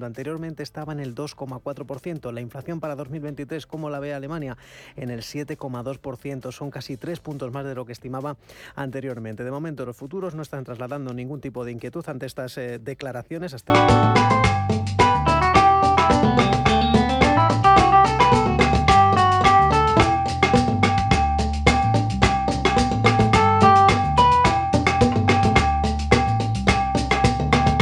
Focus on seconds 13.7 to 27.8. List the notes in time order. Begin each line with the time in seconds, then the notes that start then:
Already playing: A1 D4 F#4
13.74 B4, cross-stick, closed hi-hat, low agogo
13.88 A1 B3 A4, kick, closed hi-hat, maracas
14.03 A3
14.15 B3 B4, cross-stick, closed hi-hat, low agogo, maracas
14.30 A3 C5, closed hi-hat
14.44 G1, kick, cross-stick, closed hi-hat, low agogo, maracas
14.70 A3, closed hi-hat
14.87 closed hi-hat
14.99 B3 B4, kick, cross-stick, closed hi-hat, low agogo, maracas
15.15 D2, maracas
15.26 D4 E4, closed hi-hat, maracas
15.42 E1 F#4, closed hi-hat
15.54 E4 G4, kick, cross-stick, closed hi-hat, low agogo, maracas
15.83 E1 D4, closed hi-hat, maracas
15.97 E4, cross-stick, closed hi-hat, low agogo, maracas
16.10 B3 D4, kick, closed hi-hat, maracas
16.23 C2 A3 B3
16.37 G3 B3, cross-stick, closed hi-hat, low agogo, maracas
16.53 muted steel-string acoustic guitar stroke, muted clean electric guitar stroke, kick, closed hi-hat
16.65 D2 A3, kick, cross-stick, closed hi-hat, low agogo, maracas
16.81 A#3
16.94 A3 B3, closed hi-hat, maracas
17.09 C4, closed hi-hat
17.21 B3 D4, kick, cross-stick, closed hi-hat, low agogo, maracas
17.36 A1 E4
17.40 maracas
17.50 D4, muted clean electric guitar stroke, closed hi-hat, maracas
17.64 C2 G4, closed hi-hat
17.76 E4 F#4, kick, cross-stick, closed hi-hat, low agogo, maracas
17.92 G4
18.04 C2 D4 A4, closed hi-hat, maracas
18.19 B4, cross-stick, closed hi-hat, low agogo, maracas
18.32 B3 A4, kick, closed hi-hat, maracas
18.46 D2 A3 F#4
18.59 B3, cross-stick, closed hi-hat, low agogo, maracas
18.73 muted steel-string acoustic guitar stroke, kick, closed hi-hat
18.88 G1 G4, kick, cross-stick, closed hi-hat, low agogo, maracas
19.13 A3 F#4
19.17 closed hi-hat, maracas
19.32 closed hi-hat
19.41 B3 G4, kick, low agogo
19.45 cross-stick, closed hi-hat, maracas
19.59 D2, maracas
19.71 D4 A4, closed hi-hat, maracas
19.87 E1, closed hi-hat
19.97 E4, kick, cross-stick, closed hi-hat, low agogo
20.02 maracas
20.26 E1 D4, closed hi-hat, maracas
20.42 cross-stick, closed hi-hat, low agogo
20.54 B3, kick, closed hi-hat, maracas
20.68 A3
20.72 G1
20.83 B3, cross-stick, closed hi-hat, low agogo, maracas
20.98 kick, closed hi-hat
21.11 D2, kick, cross-stick, closed hi-hat, low agogo, maracas
21.39 A3, closed hi-hat, maracas
21.53 closed hi-hat
21.67 B3, kick, cross-stick, closed hi-hat, low agogo, maracas
21.82 A1, maracas
21.94 D4, closed hi-hat, maracas
22.10 C2, closed hi-hat
22.22 E4, kick, cross-stick, closed hi-hat, low agogo, maracas
22.48 D4, closed hi-hat, maracas
22.53 C2
22.65 cross-stick, closed hi-hat, low agogo, maracas
22.77 B3, kick, closed hi-hat, maracas
22.91 A1, muted steel-string acoustic guitar stroke
23.04 B3, cross-stick, closed hi-hat, low agogo, maracas
23.19 A3, kick, closed hi-hat, maracas
23.33 G1 A4, kick, cross-stick, closed hi-hat, low agogo, maracas
23.61 A3 G4, closed hi-hat, maracas
23.76 closed hi-hat
23.88 B3, muted clean electric guitar stroke, kick, cross-stick, closed hi-hat, low agogo, maracas
24.03 D2, maracas
24.17 B4, muted steel-string acoustic guitar stroke, closed hi-hat, maracas
24.31 E1, closed hi-hat
24.44 E4, kick, cross-stick, closed hi-hat, low agogo, maracas
24.72 E1 D4, closed hi-hat, maracas
24.87 cross-stick, closed hi-hat, low agogo, maracas
25.01 B3, kick, closed hi-hat, maracas
25.15 G1 A3
25.28 B3, cross-stick, closed hi-hat, low agogo, maracas
25.43 A3, kick, closed hi-hat
25.56 D2, kick, cross-stick, closed hi-hat, low agogo, maracas
25.84 A3, closed hi-hat, maracas
25.99 closed hi-hat
26.11 B3, kick, cross-stick, closed hi-hat, low agogo, maracas
26.26 A1, maracas
26.40 D4, closed hi-hat
26.55 C2, closed hi-hat
26.67 muted steel-string acoustic guitar stroke, kick, cross-stick, closed hi-hat, low agogo, maracas
26.95 C2 D4, closed hi-hat, maracas
27.10 cross-stick, closed hi-hat, low agogo, maracas
27.24 B3, kick, closed hi-hat, maracas
27.39 D2 A3
27.53 B3, cross-stick, closed hi-hat, low agogo, maracas
27.66 A3, kick, closed hi-hat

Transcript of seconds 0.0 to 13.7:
Anteriormente estaba en el 2,4%. La inflación para 2023, como la ve Alemania? En el 7,2%. Son casi tres puntos más de lo que estimaba anteriormente. De momento, los futuros no están trasladando ningún tipo de inquietud ante estas eh, declaraciones,